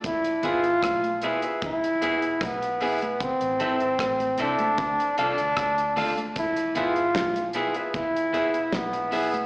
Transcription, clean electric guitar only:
\new Staff \with { instrumentName = "Clean electric guitar" } { \time 4/4 \key e \phrygian \tempo 4 = 76 r8 <b e' gis'>8 r8 <b e' gis'>8 r8 <b e' gis'>8 r8 <b e' gis'>8 | r8 <c' e' a'>8 r8 <c' e' a'>8 r8 <d' f' a'>8 r8 <d' f' a'>8 | r8 <b e' gis'>8 r8 <b e' gis'>8 r8 <b e' gis'>8 r8 <b e' gis'>8 | }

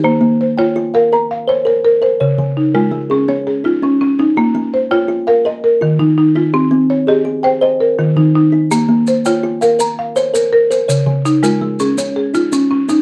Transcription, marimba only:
\new Staff \with { instrumentName = "Marimba" } { \time 12/8 \key bes \dorian \tempo 4. = 110 << { g'8 r8 c''8 des''4 f''8 bes''8 f''4 bes'4 c''8~ | c''8 r8 ees'8 f'4 aes'8 des''8 aes'4 des'4 ees'8~ | ees'8 r8 c''8 des''4 f''8 ees''8 bes'4 ees'4 f'8~ | f'8 r8 des''8 ees''4 g''8 ees''8 bes'4 ees'4. |
r4 c''8 des''4 f''8 bes''8 f''4 bes'4 c''8~ | c''8 r8 ees'8 f'4 aes'8 des''8 aes'4 des'4 ees'8 | } \\ { bes4 r8 f'4 bes'4 r8 des''4 bes'4 | des4 r8 aes4 des'4 r8 f'4 des'4 | bes4 r8 f'4 bes'8 r4 ees4 ees'4 | c'4 r8 g'4 c''8 r4 ees4 ees'4 |
bes4 r8 f'4 bes'4 r8 des''4 bes'4 | des4 r8 aes4 des'4 r8 f'4 des'4 | } >> }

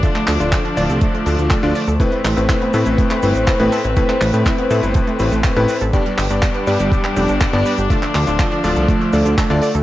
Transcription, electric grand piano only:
\new Staff \with { instrumentName = "Electric grand piano" } { \time 4/4 \key a \minor \tempo 4 = 122 <d a d' f' d''>8 r16 <d a d' f' d''>8. <d a d' f' d''>4 <d a d' f' d''>8. <d a d' f' d''>8 r16 | <a, a c' e' b'>8 r16 <a, a c' e' b'>8. <a, a c' e' b'>4 <a, a c' e' b'>8. <a, a c' e' b'>8 r16 | <a, a c' e' b'>8 r16 <a, a c' e' b'>8. <a, a c' e' b'>4 <a, a c' e' b'>8. <a, a c' e' b'>8 r16 | <g, b d' g' d''>8 r16 <g, b d' g' d''>8. <g, b d' g' d''>4 <g, b d' g' d''>8. <g, b d' g' d''>8 r16 |
<d a d' f' d''>8 r16 <d a d' f' d''>8. <d a d' f' d''>4 <d a d' f' d''>8. <d a d' f' d''>8 r16 | }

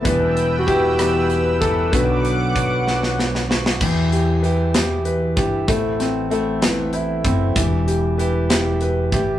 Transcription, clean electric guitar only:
\new Staff \with { instrumentName = "Clean electric guitar" } { \time 6/8 \key e \minor \tempo 4. = 64 <e, b, e g e' g'>4 <e g e' g'>8 <e, b, e g e' g'>4 <e g e' g'>8 | <b, fis b d' fis'>4 <fis b d' fis'>8 <b, fis b d' fis'>4 <b d' fis'>8 | <e, b, e g e' g'>4 <e g e' g'>8 <e, b, e g e' g'>4 <e g e' g'>8 | <a, e b c' e'>4 <e b c' e'>8 <a, e b c' e'>4 <b c' e'>8 |
<e, b, e g e' g'>4 <e g e' g'>8 <e, b, e g e' g'>4 <e g e' g'>8 | }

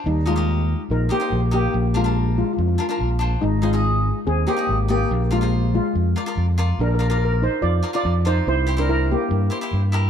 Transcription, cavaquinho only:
\new Staff \with { instrumentName = "Cavaquinho" } { \time 4/4 \key ees \major \tempo 4 = 143 r8 <ees' g' bes'>16 <ees' g' bes'>4 r8. <ees' g' c''>16 <ees' g' c''>8 r16 <ees' g' bes'>8 | r8 <d' f' bes'>16 <d' f' bes'>4 r8. <d' f' bes'>16 <d' f' bes'>8 r16 <d' f' c''>8 | r8 <ees' aes' c''>16 <ees' aes' ees''>4 r8. <ees' aes' c''>16 <ees' aes' ees''>8 r16 <ees' aes' d''>8 | r8 <f' bes' d''>16 <f' bes' c''>4 r8. <f' bes' d''>16 <f' bes' d''>8 r16 <f' bes' d''>8 |
r8 <f' bes' d''>16 <f' bes' d''>4 r8. <f' bes' d''>16 <f' bes' d''>8 r16 <f' bes' d''>8 | r8 <e' g' c''>16 <e' g' c''>4 r8. <e' g' c''>16 <e' g' c''>8 r16 <e' g' bes'>8 | }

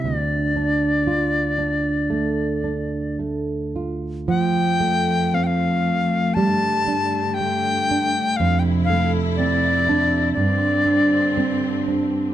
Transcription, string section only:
\new Staff \with { instrumentName = "String section" } { \clef bass \time 4/4 \key d \minor \tempo 4 = 58 << { r1 | a1 | e'2 c'2 | } \\ { r1 | <f, f>2 <g, d>2 | <f, c>2 <g, d>2 | } >> }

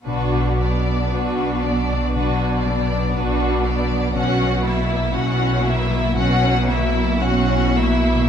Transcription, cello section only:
\new Staff \with { instrumentName = "Cello section" } { \clef bass \time 4/4 \key b \minor \tempo 4 = 59 b,4 b,4 b,4 b,4 | b,4 b,4 b,4 b,4 | }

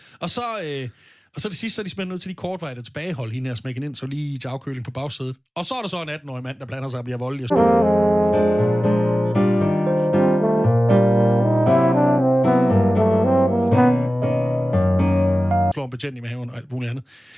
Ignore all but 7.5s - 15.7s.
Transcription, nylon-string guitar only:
\new Staff \with { instrumentName = "Nylon-string guitar" } { \clef bass \time 4/4 \key f \mixolydian \tempo 4 = 117 << { <ees aes c'>4. <f aes d'>4 <f aes d'>4 <g d' f'>8~ | \key c \minor <g d' f'>4 <g d' f'>4 r8 <g d' f'>4. | <fis bes e'>4 r8 <fis bes e'>4 <fis bes e'>4. | <dis ais cis'>8 r8 <dis ais cis'>4. <dis ais cis'>4. | } \\ { f,2 bes,2 | ees2 bes,2 | c2 g,2 | b,2 fis,2 | } >> }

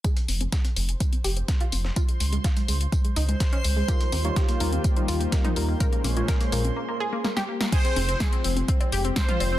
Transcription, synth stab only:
\new Staff \with { instrumentName = "Synth stab" } { \time 4/4 \key f \minor \tempo 4 = 125 r1 | r1 | <g ees' f' bes'>16 r8 <g ees' f' des''>8. <g ees' f' bes'>16 r8 <g ees' f' c''>8. <g ees' f' bes'>16 r16 <g ees' f' bes'>16 r16 | <bes, aes des' f' bes'>16 r8 <bes, aes des' f' des''>8. <bes, aes des' f' bes'>16 r2 r16 |
r1 | }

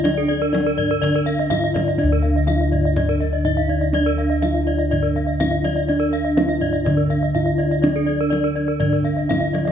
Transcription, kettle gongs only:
<<
  \new Staff \with { instrumentName = "Kettle gongs" } { \time 4/4 \tempo 4 = 123 << { r4 ees'8 r4. ees'8 r8 | r4 ees'8 r4. ees'8 r8 | r4 ees'8 r4. ees'8 r8 | r4 ees'8 r4. ees'8 r8 |
r4 ees'8 r4. ees'8 r8 | } \\ { d'2. r4 | d'2. r4 | d'2. r4 | d'2. r4 |
d'2. r4 | } >> }
  \new Staff \with { instrumentName = "Kettle gongs" } { \clef bass \time 4/4 << { d4 r4 d2~ | d4 r2. | r2 d2~ | d4 r4 d2~ |
d4 r4 d2 | } \\ { r1 | d,1~ | d,2 r2 | r1 |
r1 | } >> }
>>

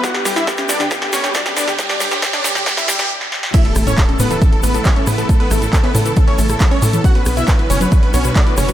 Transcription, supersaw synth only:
\new Staff \with { instrumentName = "Supersaw synth" } { \time 4/4 \key a \mixolydian \tempo 4 = 137 <fis' fis''>16 g'16 g'16 <e' e''>16 g'16 g'16 <d' d''>16 g'16 g'16 g'16 <cis' cis''>16 g'16 <d' d''>16 g'16 <d' d''>16 g'16 | g'16 <d' d''>16 g'16 g'16 g'16 <d' d''>16 g'16 g'16 g'16 <e' e''>16 g'16 g'16 r4 | <e' e''>16 a'16 a'16 <cis' cis''>16 a'16 a'16 <b b'>16 a'16 a'16 a'16 <b b'>16 a'16 <cis' cis''>16 a'16 <b b'>16 a'16 | a'16 <b b'>16 a'16 a'16 a'16 <b b'>16 a'16 a'16 a'16 <cis' cis''>16 a'16 a'16 a'16 <cis' cis''>16 a'16 a'16 |
<fis' fis''>16 b'16 b'16 <e' e''>16 b'16 b'16 <cis' cis''>16 b'16 b'16 b'16 <cis' cis''>16 b'16 <d' d''>16 b'16 <cis' cis''>16 b'16 | }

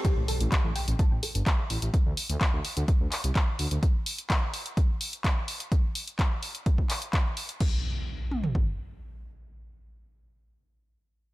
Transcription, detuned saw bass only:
\new Staff \with { instrumentName = "Detuned saw bass" } { \clef bass \time 4/4 \key a \minor \tempo 4 = 127 r16 a,,16 r16 a,,16 r16 a,,16 r16 a,,16 r16 a,,16 r16 g,,16 r8 a,,16 a,,16 | r16 d,16 r16 d,16 r16 d,16 r16 d,16 r16 d,16 r16 c,16 r8 d,16 d,16 | r1 | r1 |
r1 | r1 | }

